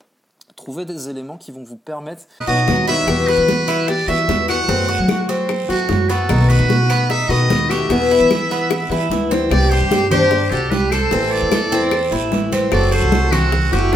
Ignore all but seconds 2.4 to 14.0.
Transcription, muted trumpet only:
2.47 2.85 D#5 medium
2.88 3.29 E5 loud
3.28 3.89 B4 loud
3.88 4.09 D5 medium
4.08 4.48 E5 medium
4.49 5.25 F#5 loud
5.70 6.11 F#4 medium
6.09 6.50 A4 medium
6.49 7.09 B4 loud
7.09 7.31 E5 loud
7.29 7.70 D#5 medium
7.69 9.30 E5 medium
9.51 9.72 D5 medium
9.70 10.10 C5 loud
10.10 10.52 G4 medium
10.50 10.72 A4 medium
10.70 10.92 B4 medium
10.90 11.32 C5 loud
11.31 12.12 D5 medium
12.72 12.93 D5 medium
12.92 13.34 C5 loud
13.32 13.74 F#4 loud
13.73 13.94 G4 medium

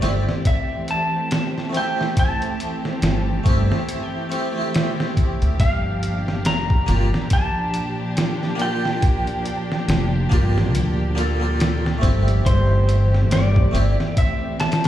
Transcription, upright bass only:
0.02 0.24 G1 medium
3.03 3.41 G1 medium
3.46 3.67 G1 medium
5.42 5.58 D2 medium
5.60 6.45 G1 medium
6.45 6.84 F1 medium
6.89 7.10 G1 medium
9.88 10.27 F1 medium
10.32 10.74 G1 medium
10.74 11.99 D2 loud
12.03 12.41 G1 loud
12.46 13.28 G1 loud
13.31 13.69 G1 medium
13.74 13.96 G1 medium

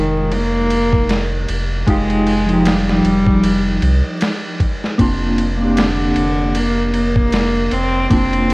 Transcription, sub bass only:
0.00 1.45 F1 medium
1.49 1.84 F1 loud
1.87 3.01 F1 medium
3.04 3.79 F1 medium
3.82 4.02 C2 medium
4.99 6.13 F1 loud
6.16 7.69 F1 medium
7.72 8.07 F1 medium
8.11 8.53 F1 loud

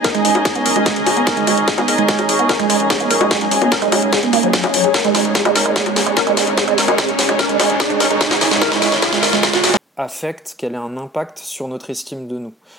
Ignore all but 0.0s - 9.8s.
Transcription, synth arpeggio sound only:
0.04 0.07 A#4 loud
0.15 0.19 G#3 loud
0.25 0.29 G#3 loud
0.45 0.50 G#4 medium
0.55 0.60 B3 medium
0.66 0.68 A#4 loud
0.76 0.80 G#3 loud
0.86 0.91 G#3 loud
1.06 1.11 G#4 medium
1.17 1.21 B3 medium
1.27 1.30 A#4 loud
1.37 1.42 G#3 loud
1.47 1.52 G#3 loud
1.68 1.72 G#4 medium
1.78 1.82 B3 medium
1.88 1.91 A#4 loud
1.98 2.03 G#3 loud
2.09 2.13 G#3 loud
2.29 2.33 G#4 medium
2.39 2.44 B3 medium
2.49 2.52 A#4 loud
2.60 2.64 G#3 loud
2.70 2.74 G#3 loud
2.90 2.95 G#4 medium
3.00 3.05 B3 medium
3.11 3.13 A#4 loud
3.21 3.25 G#3 loud
3.31 3.35 G#3 loud
3.51 3.56 G#4 medium
3.62 3.66 B3 medium
3.72 3.74 A#4 loud
3.82 3.86 G#3 loud
3.92 3.97 G#3 loud
4.13 4.17 G#4 medium
4.23 4.27 B3 medium
4.33 4.36 A#3 loud
4.43 4.46 F#3 medium
4.53 4.56 F#3 medium
4.74 4.78 F#3 medium
4.84 4.89 G#4 medium
4.94 4.97 A#4 loud
5.04 5.09 G#3 loud
5.15 5.19 G#3 loud
5.35 5.40 G#4 medium
5.45 5.50 G#3 loud
5.55 5.58 A#4 loud
5.66 5.70 G#3 loud
5.76 5.80 G#3 loud
5.96 6.01 G#4 medium
6.07 6.11 G#3 loud
6.17 6.19 A#4 loud
6.27 6.31 G#3 loud
6.37 6.42 G#3 loud
6.58 6.62 G#4 medium
6.68 6.72 G#3 loud
6.78 6.81 A#4 loud
6.88 6.93 G#3 loud
6.98 7.03 G#3 loud
7.19 7.23 G#4 medium
7.29 7.33 G#3 loud
7.39 7.42 A#4 loud
7.49 7.54 G#3 loud
7.60 7.64 G#3 loud
7.80 7.84 G#4 medium
7.90 7.95 G#3 loud
8.00 8.03 A#4 loud
8.11 8.15 G#3 loud
8.21 8.25 G#3 loud
8.41 8.46 G#4 medium
8.51 8.56 G#3 loud
8.62 8.64 A#4 loud
8.72 8.76 G#3 loud
8.82 8.86 G#3 loud
9.02 9.07 G#4 medium
9.13 9.17 G#3 loud
9.23 9.25 A#4 loud
9.33 9.37 G#3 medium
9.43 9.48 G#3 loud
9.64 9.68 G#4 medium
9.74 9.77 G#3 loud

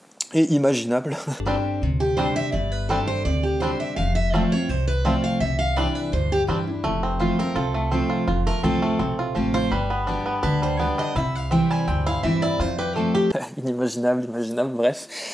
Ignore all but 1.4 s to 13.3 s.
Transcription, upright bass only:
1.40 1.54 G1 medium
1.82 2.26 D2 medium
2.53 2.97 G1 medium
3.25 3.69 D2 medium
3.97 4.41 F1 medium
4.69 5.13 C2 medium
5.40 5.84 C2 medium
6.12 6.43 D2 medium
6.48 6.79 E2 medium
6.84 7.28 F1 medium
7.55 8.00 C2 medium
8.27 8.50 F1 loud
8.63 8.94 C2 medium
8.99 9.30 B1 medium
9.35 9.66 A1 medium
9.71 10.15 G1 medium
10.43 10.88 D2 medium
11.15 11.59 C2 medium
11.87 12.18 D2 medium
12.24 12.54 E2 medium
12.59 13.04 F2 medium

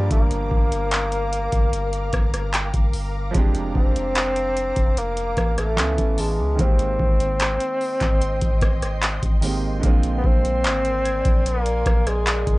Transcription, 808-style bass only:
0.11 0.50 G1 loud
0.51 1.49 G1 loud
1.53 2.11 G1 loud
2.13 2.72 G1 loud
2.74 3.32 G1 loud
3.35 3.74 F1 loud
3.75 4.73 F1 loud
4.77 5.35 F1 loud
5.37 5.80 A1 loud
5.78 5.98 C#2 loud
5.98 6.41 A1 loud
6.39 6.58 C#2 loud
6.59 6.98 G#1 loud
7.00 7.58 G#1 loud
8.01 8.40 G#1 loud
8.42 9.19 G#1 medium
9.23 9.81 G#1 loud
9.84 10.22 A#1 loud
10.24 10.67 A#1 loud
10.65 11.23 G#1 loud
11.25 11.84 A#1 loud
11.86 12.44 A#1 loud
12.47 12.58 G1 loud

